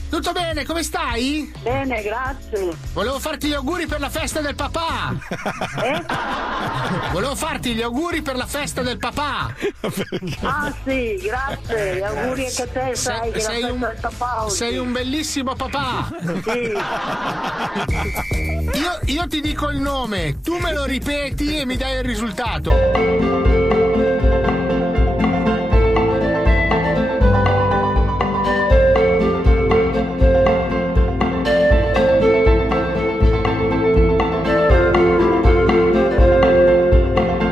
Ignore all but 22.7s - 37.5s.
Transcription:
22.70 F2 A4 C5 F5, bombo low
22.83 C5 F5, bombo rim
22.94 F3 A3 C4 A4 C5 F5, bombo rim
23.08 C5 F5, bombo rim
23.19 F3 A3 C4 G4 A4 C5 F5
23.32 A4 C5 F5
23.44 C3 A4 C5 F5, bombo low
23.56 C5 F5, bombo rim
23.70 F3 A3 C4 A4 C5 F5, bombo rim
23.82 C5 F5
23.93 F3 A3 C4 A4 C5 F5
24.06 C5 F5
24.18 C3 A4 C5 F5
24.23 bombo rim, bombo low
24.31 A4 C5 F5, bombo rim
24.44 F3 A3 C4 A4 C5 F5
24.48 bombo rim
24.56 C5 F5, bombo rim
24.69 F3 A3 C4 A4 C5 F5
24.81 C5 F5
24.93 C3 A4 C5 F5
24.97 bombo low
25.07 C5 F5, bombo rim
25.19 F3 A3 C4 A4 C5 F5
25.24 bombo rim
25.33 A4 C5 F5
25.45 F3 A3 C4 A4 C5 F5
25.59 C5 F5
25.70 A2 E4 A4 C5 E5 A5, bombo rim, bombo low
25.84 E4 A4 A5, bombo rim
25.95 E3 A3 C4 E4 A4 E5 A5, bombo rim
26.08 E4 A4 C5 A5, bombo rim
26.20 E3 A3 C4 E4 A4 D5 E5 A5
26.34 E4 A4 C5 E5 A5
26.45 E2 E4 A4 C5 E5 A5, bombo low
26.58 E4 A4 A5, bombo rim
26.70 E3 A3 C4 E4 A4 C5 E5 A5, bombo rim
26.82 E4 A4 D5 A5
26.94 E3 A3 C4 E4 A4 C5 E5 A5
27.09 E4 A4 A5
27.21 G2 B4 D5 G5 B5, bombo low
27.33 G4 B4 D5 G5 B5
27.44 D3 G3 B3 G4 B4 D5 G5 B5, bombo rim
27.58 B4 D5 B5
27.71 D3 G3 B3 G4 B4 D5 G5 B5
27.83 B4 D5 B5, bombo rim
27.96 D3 B4 D5 G5 B5, bombo low
28.08 B4 D5 B5, bombo rim
28.19 D3 G3 B3 B4 D5 G5 B5, bombo rim
28.34 G4 B4 D5 G5 B5
28.44 D3 G3 B3 G4 B4 D5 G5 B5
28.59 B4 D5 B5
28.69 F2 A4 C5 F5, bombo rim, bombo low
28.83 C5 F5
28.94 F3 A3 C4 A4 C5 F5, bombo rim
29.09 C5 F5, bombo rim
29.19 F3 A3 C4 G4 A4 C5
29.23 F5
29.34 A4 C5 F5
29.44 C3 A4 C5 F5, bombo low
29.58 C5 F5, bombo rim
29.69 F3 A3 C4 A4 C5 F5, bombo rim
29.83 C5 F5
29.93 F3 A3 C4 A4 C5
29.97 C5 F5
30.08 C5 F5
30.19 C3 A4 C5, bombo rim, bombo low
30.23 F5
30.34 A4 C5 F5, bombo rim
30.45 F3 A3 C4 A4 C5 F5, bombo rim
30.59 C5 F5, bombo rim
30.70 F3 A3 C4 A4 C5 F5
30.84 C5 F5
30.95 C3 A4 C5 F5, bombo low
31.08 C5 F5, bombo rim
31.20 F3 A3 C4 A4 C5 F5, bombo rim
31.32 A4 C5 F5
31.45 F3 A3 C4 A4 C5 D5 F5
31.57 C5 F5
31.71 A2 E4 A4 C5 E5 A5, bombo rim, bombo low
31.83 E4 A4 A5, bombo rim
31.94 E3 A3 C4 E4 A4 C5 E5 A5, bombo rim
32.08 E4 A4 A5, bombo rim
32.20 E3 A3 C4 E4 A4 E5 A5
32.34 E4 A4 C5 E5 A5
32.45 E2 E4 A4 C5 E5 A5, bombo low
32.59 E4 A4 A5, bombo rim
32.69 E3 A3 C4 E4 A4 C5 E5 A5, bombo rim
32.84 E4 A4 A5
32.95 E3 A3 C4 E4 A4 E5 A5
33.09 E4 A4 A5
33.20 A2 E4 A4 E5 A5, bombo low
33.33 E4 A4 C5 E5 A5
33.45 E3 A3 C4 E4 A4 C5 E5 A5, bombo rim
33.59 E4 A4 A5
33.70 E3 A3 C4 E4 A4 C5 E5 A5
33.84 E4 A4 A5
33.94 E2 E4 A4 E5 A5, bombo low
34.09 E4 A4 A5
34.19 E3 A3 C4 E4 A4 E5 A5, bombo rim
34.32 E4 A4 C5 E5 A5
34.44 E3 A3 C4 E4 A4 C5 D5 E5 A5
34.58 E4 A4 A5, bombo rim
34.69 F2 G4 A4 C5 F5, bombo rim, bombo low
34.75 F4
34.81 C5 F5, bombo rim
34.93 F3 A3 C4 F4 A4 C5 F5, bombo rim
35.05 C5 F5, bombo rim
35.18 F3 A3 C4 E4 G4 A4 C5 F5
35.32 A4 C5 F5
35.43 C3 G4 A4 C5 F5, bombo low
35.49 F4
35.56 C5 F5, bombo rim
35.67 F3 A3 C4 A4 C5 F5, bombo rim
35.71 F4
35.82 C5 F5
35.93 F3 A3 C4 G4 A4 C5 F5
36.06 C5 F5
36.10 B4 D5
36.18 C3 F4 A4 C5 F5, bombo rim, bombo low
36.31 A4 C5 F5, bombo rim
36.42 F3 A3 C4 A4 C5 F5, bombo rim
36.55 C5 F5, bombo rim
36.67 F3 A3 C4 A4 C5 F5
36.79 C5 F5
36.91 C3 A4 C5 F5, bombo low
37.04 C5 F5, bombo rim
37.15 F3 A3 C4 A4 C5 F5, bombo rim
37.28 A4 C5 F5
37.40 F3 A3 C4 A4 C5 F5

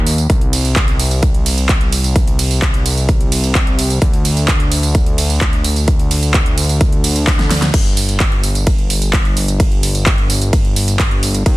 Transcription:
Already playing: D#2
0.07 open hi-hat, tambourine
0.18 closed hi-hat, tambourine
0.30 C2, kick, closed hi-hat, tambourine
0.41 closed hi-hat
0.53 open hi-hat, ride, tambourine
0.65 closed hi-hat, tambourine
0.76 kick, clap, closed hi-hat
0.88 closed hi-hat
1.00 open hi-hat, ride, tambourine
1.11 closed hi-hat, tambourine
1.23 kick, closed hi-hat, tambourine
1.34 closed hi-hat
1.46 open hi-hat, ride, tambourine
1.58 closed hi-hat, tambourine
1.69 kick, clap, closed hi-hat, tambourine
1.81 closed hi-hat
1.92 open hi-hat, ride, tambourine
2.04 closed hi-hat, tambourine
2.16 kick, closed hi-hat, tambourine
2.27 closed hi-hat
2.39 open hi-hat, ride, tambourine
2.51 closed hi-hat, tambourine
2.62 kick, clap, closed hi-hat
2.74 closed hi-hat
2.86 open hi-hat, ride, tambourine
2.97 closed hi-hat, tambourine
3.09 kick, closed hi-hat, tambourine
3.21 closed hi-hat
3.32 open hi-hat, ride, tambourine
3.44 closed hi-hat, tambourine
3.55 kick, clap, closed hi-hat, tambourine
3.67 closed hi-hat
3.79 open hi-hat, ride, tambourine
3.90 closed hi-hat, tambourine
4.02 D2, kick, closed hi-hat, tambourine
4.13 closed hi-hat
4.25 open hi-hat, ride, tambourine
4.37 closed hi-hat, tambourine
4.48 kick, clap, closed hi-hat, tambourine
4.60 closed hi-hat
4.72 open hi-hat, ride, tambourine
4.83 closed hi-hat, tambourine
4.95 kick, closed hi-hat, tambourine
5.06 closed hi-hat
5.18 open hi-hat, ride, tambourine
5.30 closed hi-hat, tambourine
5.41 kick, clap, closed hi-hat, tambourine
5.53 closed hi-hat
5.64 open hi-hat, ride, tambourine
5.76 closed hi-hat, tambourine
5.88 kick, closed hi-hat, tambourine
5.99 closed hi-hat
6.11 open hi-hat, ride, tambourine
6.23 closed hi-hat, tambourine
6.34 kick, clap, closed hi-hat, tambourine
6.46 closed hi-hat
6.58 open hi-hat, ride, tambourine
6.69 closed hi-hat, tambourine
6.81 kick, closed hi-hat, tambourine
6.92 closed hi-hat
7.04 open hi-hat, ride, tambourine
7.16 closed hi-hat, tambourine
7.27 kick, snare, clap, open hi-hat, tambourine
7.39 snare, closed hi-hat
7.51 snare, open hi-hat, ride, tambourine
7.62 snare, closed hi-hat, tambourine
7.74 G1, kick, closed hi-hat, crash, ride, tambourine
7.85 closed hi-hat
7.97 open hi-hat, tambourine
8.09 closed hi-hat, tambourine
8.20 kick, clap, closed hi-hat, ride, tambourine
8.32 closed hi-hat
8.44 open hi-hat, tambourine
8.55 closed hi-hat, tambourine
8.67 kick, closed hi-hat, ride, tambourine
8.78 closed hi-hat
8.90 open hi-hat, tambourine
9.02 closed hi-hat, tambourine
9.13 kick, clap, closed hi-hat, ride, tambourine
9.25 closed hi-hat
9.37 open hi-hat, tambourine
9.48 closed hi-hat, tambourine
9.60 kick, closed hi-hat, ride, tambourine
9.72 closed hi-hat
9.83 open hi-hat, tambourine
9.95 closed hi-hat, tambourine
10.06 kick, clap, closed hi-hat, ride, tambourine
10.18 closed hi-hat
10.30 open hi-hat, tambourine
10.41 closed hi-hat, tambourine
10.53 kick, closed hi-hat, ride, tambourine
10.65 closed hi-hat
10.76 open hi-hat, tambourine
10.88 closed hi-hat, tambourine
10.99 kick, clap, closed hi-hat, ride, tambourine
11.11 closed hi-hat
11.23 open hi-hat, tambourine
11.34 closed hi-hat, tambourine
11.46 D#2, kick, closed hi-hat, ride, tambourine

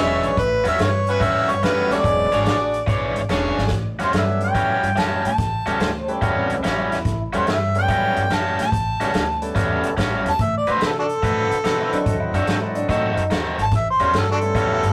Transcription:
Already playing: E1 E3 F#3 G#3 C#4 D4 E4 F#4 G#4 C#5
0.00 E5
0.23 B1 C#5, closed hi-hat
0.37 A1 B4, kick, closed hi-hat
0.64 E2 A2 G3 C#4 F#4, snare, closed hi-hat
0.68 E5
0.79 G2 C#5, snare, closed hi-hat
1.07 B3 C#4 F#4 G4 B4, closed hi-hat
1.20 E2 A2 G3 C#4 F#4 E5, kick, closed hi-hat
1.48 G2 C#5, closed hi-hat
1.62 F#2 A2 G3 A3 B3 C#4 F#4 B4, snare, closed hi-hat
1.90 D#2 A3 C#4 F#4 G4 A4 D5, snare, closed hi-hat
2.04 E1 F#3 G#3 C#4 D4 E4, kick, closed hi-hat
2.32 G#1 E3 D4 F#4 G#4 C#5 D5, closed hi-hat
2.45 A1, snare, closed hi-hat
2.74 closed hi-hat
2.87 B1 E3 D4 G#4 C#5, kick, closed hi-hat
3.15 G#1, closed hi-hat
3.29 E1 E3 C#4 D4 F#4 G#4 C#5, snare, closed hi-hat
3.57 G#1, snare
3.67 A1, kick, snare, closed hi-hat
3.99 E2 A2 G3 C#4 F#4, snare, closed hi-hat
4.03 C5
4.13 G2 F#3 G3 A3 B3 C#4, snare, closed hi-hat
4.17 E5
4.40 G5, closed hi-hat
4.55 E2 A2 G3 C#4 F#4, kick, closed hi-hat
4.83 G2, closed hi-hat
4.96 F#2 A2 G3 C#4 F#4 A5, snare, closed hi-hat
5.25 A2 A5, closed hi-hat
5.38 A1, kick, snare, closed hi-hat
5.66 C#2 A2 G3 A3 B3 C#4 F#4, closed hi-hat
5.80 D2 C5, snare, closed hi-hat
6.08 G3 A3 B3 C#4 E4 G4, closed hi-hat
6.21 E2 A2 G3 C#4 F#4, kick, closed hi-hat
6.37 C4
6.50 C#2, closed hi-hat
6.63 A1 A2 G3 C#4 E4 F#4, snare, closed hi-hat
6.79 E4
6.91 E2 E4, snare, closed hi-hat
7.05 A1, kick, snare, closed hi-hat
7.33 E2 A2 G3 A3 B3 C#4 F#4, closed hi-hat
7.37 C5
7.47 G2, snare, closed hi-hat
7.51 E5
7.75 F#3 G3 A3 B3 C#4 G5, closed hi-hat
7.88 E2 A2 G3 C#4 F#4, kick, closed hi-hat
8.16 G2, closed hi-hat
8.30 F#2 A2 G3 C#4 F#4, snare, closed hi-hat
8.35 A5
8.58 A2 A5, snare, closed hi-hat
8.72 A1, kick, closed hi-hat
9.00 C#2 A2 G3 A3 B3 C#4 F#4, snare, closed hi-hat
9.14 D2, snare, closed hi-hat
9.42 G3 A3 B3 C#4 A4, closed hi-hat
9.55 E2 A2 G3 C#4 F#4, kick, snare, closed hi-hat
9.83 C#2, closed hi-hat
9.97 A1 A2 G3 C#4 F#4, kick, snare, closed hi-hat
10.25 E2, snare, closed hi-hat
10.30 A5
10.39 D2 E5, kick, closed hi-hat
10.58 D5
10.66 A2 D3 C4 F#4 B4, closed hi-hat
10.73 C5
10.80 C3, snare, closed hi-hat
10.86 A4
10.99 D4 F#4 A4
11.09 closed hi-hat
11.23 A2 D3 C4 F#4 B4, kick, closed hi-hat
11.51 C3, closed hi-hat
11.64 B2 D3 C4 F#4 A4 B4, snare, closed hi-hat
11.80 E4
11.92 D3 F#3 A3 C4 D4 D#4 F#4, closed hi-hat
12.06 D#2 A4, kick, closed hi-hat
12.20 E4
12.33 F#2 D#3 C4 D4 F#4 A4, closed hi-hat
12.47 G#2 F#3 C4 D#4 F#4 A4, snare, closed hi-hat
12.62 E4
12.75 D4, closed hi-hat
12.88 A2 D#3 C4 D#4 F#4 A4, kick, snare, closed hi-hat
13.17 F#2, closed hi-hat
13.30 D#2 D#3 C4 F#4 A4, snare, closed hi-hat
13.58 G#1, closed hi-hat
13.62 A5
13.71 A1, kick, snare, closed hi-hat
13.76 E5
13.90 C5
13.99 E2 A2 G3 A3 B3 C#4 F#4, closed hi-hat
14.04 C5
14.13 G2, snare, closed hi-hat
14.18 A4
14.32 D4 F#4 A4
14.41 G3 A3 B3 C#4 E4, closed hi-hat
14.55 E2 A2 G3 C#4 F#4, kick, closed hi-hat
14.83 G2, closed hi-hat

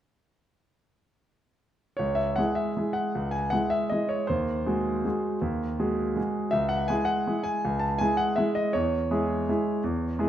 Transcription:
1.97 C#2 C#5
2.15 E5
2.36 G#3 E4 G#4 F#5
2.55 E5
2.77 G#3 E4 G#4
2.93 F#5
3.15 C#2
3.31 G#5
3.50 G#3 E4 G#4 F#5
3.70 E5
3.90 G#3 E4 G#4 D#5
4.09 C#5
4.27 D#2 C5
4.66 G#3 F#4 G#4
5.05 G#3 F#4 G#4
5.41 D#2
5.79 G#3 F#4 G#4
6.16 G#3 F#4 G#4
6.51 C#2 E5
6.69 F#5
6.88 G#3 E4 G#4 G#5
7.05 F#5
7.27 G#3 E4 G#4
7.44 G#5
7.65 C#2
7.79 A5
7.99 G#3 E4 G#4 G#5
8.17 F#5
8.36 G#3 E4 G#4 E5
8.55 D#5
8.73 E2 C#5
9.11 G#3 E4 G#4
9.49 G#3 E4 G#4
9.84 E2
10.19 G#3 E4 G#4

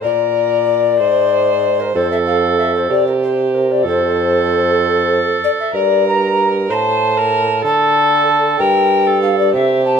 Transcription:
0.03 A#2 A#4 D5
1.00 G#2 C5
1.80 A#4
1.94 F2 A4 C5
2.12 E5
2.26 F5
2.58 E5
2.75 C5
2.90 C3 G4 D5
3.07 A#4
3.23 C5
3.54 A#4
3.71 D5
3.85 F2 A4 C5
5.44 D5
5.60 E5
5.74 G2 A#4 D5
6.07 A#5
6.70 A2 C5 A5 A#5
7.17 A#4
7.64 D3 A4 A5
8.58 G2 A#4 G5
9.07 A4
9.22 F5
9.38 D5
9.54 C3 G4 E5
9.85 A5

